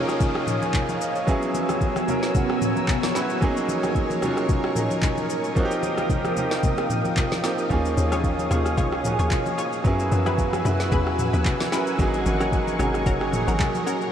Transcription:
Already playing: grand piano F3 A#3 C#4 D#4 G#4, string machine C#5 F5 G#5 D#6, downlifter
0.03 grand piano A#4
0.09 cross-stick, shaker
0.20 kick, low conga, shaker
0.35 cross-stick
0.47 mid tom, high conga, shaker
0.62 high conga, shaker
0.74 grand piano G#5, kick, clap, low conga, shaker
0.89 grand piano F5, high conga, shaker
1.01 grand piano D#5, shaker
1.15 grand piano C#5, shaker
1.27 grand piano F#3 B3 C#4 E4 G#4, string machine B3 C#5 E6, kick, shaker
1.42 shaker
1.54 high conga, shaker
1.69 cross-stick, high conga, shaker
1.81 kick, shaker
1.96 cross-stick, high conga, shaker
2.07 grand piano F#3 B3 C#4 E4 A#4 E5, low conga, shaker
2.23 snare, shaker
2.35 grand piano F#5, kick, low conga, shaker
2.50 cross-stick
2.61 mid tom, high conga, shaker
2.76 grand piano A#5, high conga, shaker
2.88 grand piano G#5, kick, clap, low conga, shaker
3.03 snare, high conga, shaker
3.14 grand piano F#3 B3 C#4 E4 F#4 B5, cross-stick, snare, shaker
3.30 shaker
3.41 grand piano F#3 A#3 C#4 D#4 G#4, string machine A#4 C#6, kick, shaker
3.57 shaker
3.69 high conga, shaker
3.83 cross-stick, high conga, shaker
3.95 kick, shaker
4.10 high conga, shaker
4.21 grand piano F#3 A#3 C#4 D#4 F4, cross-stick, low conga, shaker
4.37 cross-stick, shaker
4.49 kick, low conga, shaker
4.64 cross-stick
4.75 grand piano F#3 A#3 C#4 D#4 G#4, mid tom, high conga, shaker
4.90 high conga, shaker
5.02 kick, clap, low conga, shaker
5.18 high conga, shaker
5.30 shaker
5.44 shaker
5.55 grand piano F3 A#3 C4 D#4 F#4, string machine F5 G5 D#6, kick, shaker
5.65 grand piano G4
5.71 shaker
5.83 high conga, shaker
5.98 cross-stick, high conga, shaker
6.10 kick, low conga, shaker
6.25 cross-stick, high conga, shaker
6.36 grand piano F3 A#3 C4 D#4 G4, low conga, shaker
6.51 snare, shaker
6.63 kick, low conga, shaker
6.78 cross-stick, shaker
6.90 mid tom, high conga, shaker
7.05 high conga, shaker
7.17 kick, clap, low conga, shaker
7.32 snare, high conga, shaker
7.43 grand piano F3 A#3 C4 D#4 G4, cross-stick, snare, shaker
7.58 shaker
7.69 log drum bass D#2, grand piano F3 A#3 C#4 D#4 G#4, string machine C#5 G#5, kick, shaker
7.85 shaker
7.97 log drum bass D#2, high conga, shaker
8.12 synth stab F4 G#4 C#5, cross-stick, high conga, shaker
8.24 kick, shaker
8.39 high conga, shaker
8.50 log drum bass D#2, grand piano F3 A#3 C#4 D#4 G#4, synth stab F4 G#4 C#5, cross-stick, low conga, shaker
8.66 cross-stick, shaker
8.77 log drum bass C#2, synth stab F4 G#4 C#5, kick, low conga, shaker
8.93 cross-stick
9.03 grand piano F3 A#3 C#4 D#4 F#4, mid tom, high conga, shaker
9.13 grand piano G#4
9.19 log drum bass D#2, synth stab F4 G#4 C#5, high conga, shaker
9.31 kick, clap, low conga, shaker
9.46 high conga, shaker
9.58 synth stab F4 G#4 C#5, shaker
9.73 shaker
9.84 log drum bass F#2, grand piano F#3 B3 C#4 E4 G#4, string machine B4 F#5 E6, kick, shaker
10.00 shaker
10.11 log drum bass F#2, high conga, shaker
10.26 synth stab E4 G#4 B4, cross-stick, high conga, shaker
10.38 kick, shaker
10.53 cross-stick, high conga, shaker
10.64 log drum bass F#2, grand piano F#3 B3 C#4 E4 F#4, synth stab E4 G#4 B4, low conga, shaker
10.80 snare, shaker
10.92 log drum bass E2, synth stab E4 G#4 B4, kick, low conga, shaker
11.07 cross-stick
11.18 mid tom, high conga, shaker
11.33 log drum bass D#2, synth stab E4 G#4 B4, high conga, shaker
11.45 kick, clap, low conga, shaker
11.60 snare, high conga, shaker
11.71 grand piano F#3 B3 C#4 E4 A#4, synth stab E4 G#4 B4, cross-stick, snare, shaker
11.87 shaker
11.98 log drum bass G#1, grand piano F#3 A#3 C#4 D#4 G#4, string machine A#4 C#6, kick, shaker
12.14 shaker
12.26 log drum bass G#1, high conga, shaker
12.40 synth stab C#4 F#4 A#4, cross-stick, high conga, shaker
12.52 kick, shaker
12.67 high conga, shaker
12.78 log drum bass G#1, grand piano F#3 A#3 C#4 D#4 G#4, synth stab C#4 F#4 A#4, cross-stick, low conga, shaker
12.94 cross-stick, shaker
13.06 log drum bass F#1, synth stab C#4 F#4 A#4, kick, low conga, shaker
13.21 cross-stick
13.32 grand piano F#3 A#3 C#4 D#4 G#4, mid tom, high conga, shaker
13.47 log drum bass G#1, synth stab C#4 F#4 A#4, high conga, shaker
13.60 kick, clap, low conga, shaker
13.75 high conga, shaker
13.86 synth stab C#4 F#4 A#4, shaker
14.01 shaker

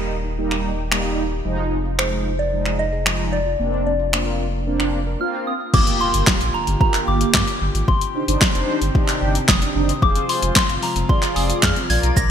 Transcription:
Already playing: sub bass D#1, analog polysynth G3 A#3 D#4, synth bell A#4
0.11 synth pluck G3
0.24 synth pluck D#4
0.38 analog polysynth G3 A#3 D#4
0.51 synth pluck G4, finger snap
0.65 synth pluck D#4
0.78 synth pluck G5
0.91 synth pluck G3, analog polysynth G3 A#3 D#4, finger snap
1.05 synth pluck D#4
1.32 synth pluck G4
1.45 sub bass F1, analog polysynth F3 G#3 D#4, synth pluck G#3
1.59 synth pluck D#4
1.72 synth pluck C4
1.85 synth pluck F4
1.99 analog polysynth F3 G#3 D#4, synth pluck D#4, synth bell C5, finger snap
2.12 synth pluck G#4
2.25 synth pluck G#3
2.39 synth pluck D#4, synth bell D5
2.52 analog polysynth F3 G#3 D#4
2.66 synth pluck F4, finger snap
2.79 synth pluck D#4, synth bell D#5
2.92 synth pluck G#4
3.06 analog polysynth F3 G#3 D#4, synth pluck G#3, finger snap
3.19 synth pluck D#4
3.33 synth bell D5
3.46 synth pluck F4
3.59 sub bass F1, analog polysynth A#3 C4 D4, synth pluck A#3
3.73 synth pluck D4
3.86 synth pluck C4, synth bell D5
4.00 synth pluck F4
4.13 analog polysynth A#3 C4 F4, synth pluck D4, finger snap
4.26 synth pluck A#4
4.40 synth pluck A#3
4.53 synth pluck D4
4.66 analog polysynth A#3 C4 D4
4.80 synth pluck F4, finger snap
4.93 synth pluck D4
5.07 synth pluck A#4
5.20 analog polysynth A#3 C4 F4, synth pluck A#3, synth bell F6
5.34 synth pluck D4
5.47 synth bell D#6
5.60 synth pluck F4
5.73 sub bass G1, analog synth pad D3 A#3 F4 G4, analog polysynth A#3 F4 G4, synth bell D6, kick, crash, impact
5.87 closed hi-hat
6.01 synth bell C6
6.14 sub bass G1, closed hi-hat
6.27 kick, snare, clap
6.41 sub bass A#1, closed hi-hat
6.54 synth bell A#5
6.67 sub bass G1, closed hi-hat
6.80 analog polysynth A#3 F4 G4, synth bell A#5, kick
6.94 clap, closed hi-hat
7.08 sub bass G1, synth bell D6
7.21 closed hi-hat
7.34 sub bass G2, synth bell D6, kick, snare, clap
7.48 closed hi-hat
7.61 sub bass G1
7.75 sub bass G#1, closed hi-hat
7.88 sub bass G1, analog synth pad C3 D#3 C4, synth bell C6, kick
8.01 closed hi-hat
8.14 analog polysynth D4 D#4 C5
8.28 sub bass G1, analog polysynth D4 D#4 C5, closed hi-hat
8.41 kick, snare, clap
8.55 sub bass F1, analog polysynth D4 D#4 C5, closed hi-hat
8.82 sub bass G1, closed hi-hat
8.95 analog polysynth D4 D#4 G4, kick
9.08 clap, closed hi-hat
9.22 sub bass G1
9.35 closed hi-hat
9.48 sub bass F1, synth bell D#6, kick, snare, clap
9.62 analog polysynth D4 D#4 D5, closed hi-hat
9.75 sub bass F#1, analog polysynth D4 D#4 C5
9.89 closed hi-hat
10.02 sub bass F1, analog synth pad F3 G#3 F4, synth pluck F3, analog polysynth F4 G#4 C5, synth bell D6, kick
10.16 synth pluck C4, closed hi-hat
10.29 synth pluck G#3, synth bell C6, open hi-hat
10.43 sub bass F1, synth pluck F4, closed hi-hat
10.56 synth bell C6, kick, snare, clap
10.69 sub bass G1, synth pluck F5, closed hi-hat
10.82 synth pluck F3, synth bell A#5, open hi-hat
10.96 sub bass F1, synth pluck C4, closed hi-hat
11.09 analog polysynth F4 G#4 D5, synth bell C6, kick
11.23 synth pluck F4, clap, closed hi-hat
11.36 sub bass F1, synth pluck C4, synth bell D#6, open hi-hat
11.50 synth pluck F5, closed hi-hat
11.63 sub bass F2, synth pluck F3, synth bell F6, kick, snare, clap
11.76 synth pluck C4, closed hi-hat
11.89 sub bass A#1, analog synth pad D3 A#3, analog polysynth F4 A#4 D5, synth bell G#6, open hi-hat
12.03 sub bass B1, synth pluck F4, closed hi-hat
12.16 sub bass A#1, synth pluck F3, synth bell A#6, kick, shaker

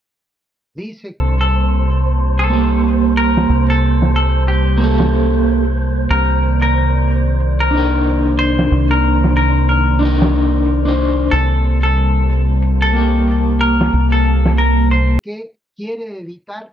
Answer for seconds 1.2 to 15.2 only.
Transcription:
Already playing: fingered electric bass C2, ambient pad C3 G3 A#3 A5, clean electric guitar A4, synth texture C5
1.21 closed hi-hat
1.41 clean electric guitar A4
1.53 closed hi-hat
1.86 closed hi-hat
2.18 closed hi-hat
2.39 clean electric guitar A4
2.50 clean electric guitar A#3 G4, closed hi-hat
2.83 open hi-hat
3.16 clean electric guitar A#4, closed hi-hat
3.37 snare
3.49 fingered electric bass C2, closed hi-hat
3.68 clean electric guitar A4, closed hi-hat
3.81 closed hi-hat
4.02 snare
4.14 clean electric guitar A4, closed hi-hat
4.33 closed hi-hat
4.47 clean electric guitar G4, closed hi-hat
4.77 clean electric guitar A#3 G4, closed hi-hat
4.84 clean electric guitar A4
5.00 snare
5.12 closed hi-hat
5.44 closed hi-hat
5.64 closed hi-hat
5.77 closed hi-hat
6.09 fingered electric bass C2, ambient pad D#3 D5, clean electric guitar A#4, closed hi-hat
6.42 closed hi-hat
6.62 clean electric guitar A#4
6.75 closed hi-hat
7.08 closed hi-hat
7.40 closed hi-hat
7.60 clean electric guitar A#4
7.71 clean electric guitar D4 D#4, closed hi-hat
7.77 clean electric guitar A#4
8.06 open hi-hat
8.38 clean electric guitar C5, closed hi-hat
8.59 snare
8.71 fingered electric bass C2, closed hi-hat
8.90 clean electric guitar A#4, closed hi-hat
9.03 closed hi-hat
9.24 snare
9.36 clean electric guitar A#4, closed hi-hat
9.55 closed hi-hat
9.69 clean electric guitar A#4, closed hi-hat
9.99 clean electric guitar D4 D#4, closed hi-hat
10.05 clean electric guitar A#4
10.22 snare
10.34 closed hi-hat
10.66 closed hi-hat
10.85 clean electric guitar D4 D#4 C5, closed hi-hat
10.99 closed hi-hat
11.31 fingered electric bass C2, ambient pad C3 G3 A#3 A5, clean electric guitar A4, closed hi-hat
11.64 closed hi-hat
11.83 clean electric guitar A4
11.97 closed hi-hat
12.30 closed hi-hat
12.62 closed hi-hat
12.82 clean electric guitar A4
12.93 clean electric guitar A#3 G4, closed hi-hat
13.27 open hi-hat
13.60 clean electric guitar A#4, closed hi-hat
13.81 snare
13.93 fingered electric bass C2, closed hi-hat
14.12 clean electric guitar A4, closed hi-hat
14.25 closed hi-hat
14.46 snare
14.57 clean electric guitar A#4, closed hi-hat
14.77 closed hi-hat
14.91 clean electric guitar C5, closed hi-hat

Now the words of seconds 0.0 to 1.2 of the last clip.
Dice